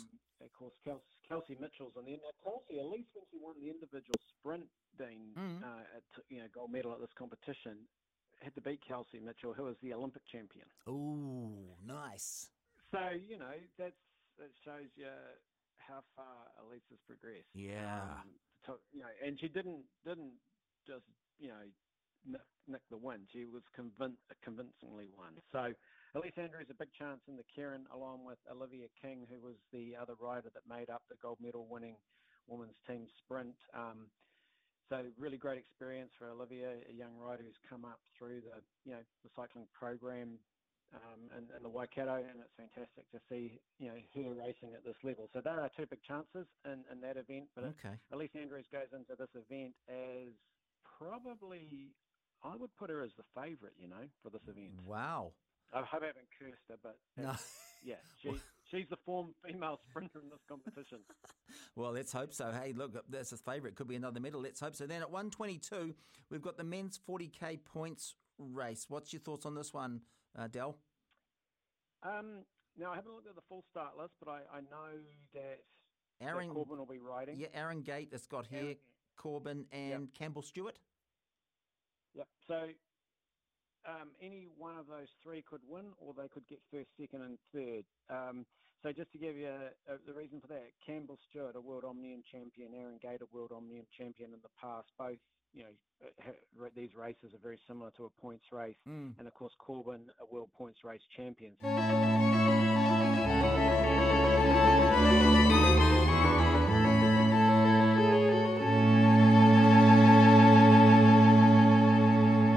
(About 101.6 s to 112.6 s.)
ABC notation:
X:1
M:3/4
L:1/16
Q:1/4=97
K:A
V:1 name="Violin"
a4 c'2 b2 a2 g2 | f2 e2 c4 a4 | b4 ^d'2 ^b2 c'2 =b2 | b4 a4 z4 |
a12- | a12 |]
V:2 name="Violin"
c e c e c e c e c e c e | A c A c A c A c A c A c | B d B d A ^B A B G =B G B | A c A c A c A c A c A c |
A12- | A12 |]
V:3 name="Viola"
C E C E C E C E C E C E | C E C E C E C E C E C E | D F D F ^D F D F E =D E D | E C E C E4 G2 F2 |
C12- | C12 |]
V:4 name="Cello" clef=bass
A,,12 | C,,12 | D,,4 ^D,,4 E,,4 | A,,8- A,,2 z2 |
A,,12- | A,,12 |]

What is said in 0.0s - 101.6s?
Um, of course, Kelsey, Kelsey Mitchell's on there. Now, Kelsey, at least when she won the individual sprint, Dean, Mm. uh, at, you know, gold medal at this competition, had to beat Kelsey Mitchell, who was the Olympic champion. Ooh, nice. So, you know, that's that shows you how far Ellesse has progressed. Yeah. Um, to, you know, and she didn't didn't just you know nick, nick the win. She was convin- convincingly won. So Ellesse Andrews a big chance in the Keirin, along with Olivia King, who was the other rider that made up the gold medal winning women's team sprint. Um, so really great experience for Olivia, a young rider who's come up through the you know the cycling program um, in, in the Waikato, and it's fantastic to see you know her racing at this level. So there are two big chances in, in that event. But Okay. Ellesse Andrews goes into this event as probably I would put her as the favourite, you know, for this event. Wow. I hope I haven't cursed her, but No. yeah, she, she's the form female sprinter in this competition. Well, let's hope so. Hey, look, that's a favourite. Could be another medal. Let's hope so. Then at 122, we've got the men's 40k points race. What's your thoughts on this one, uh, Dell? Um, now I haven't looked at the full start list, but I, I know that, Aaron, that Corbin will be riding. yeah, Aaron Gate has got here, Aaron- Corbin and Campbell Stewart. Yep. So um, any one of those three could win, or they could get first, second, and third. Um, so just to give you a, a, the reason for that, Campbell Stewart, a World Omnium champion, Aaron Gate, a World Omnium champion in the past, both you know uh, these races are very similar to a points race, mm. and of course Corbin, a World Points Race champion.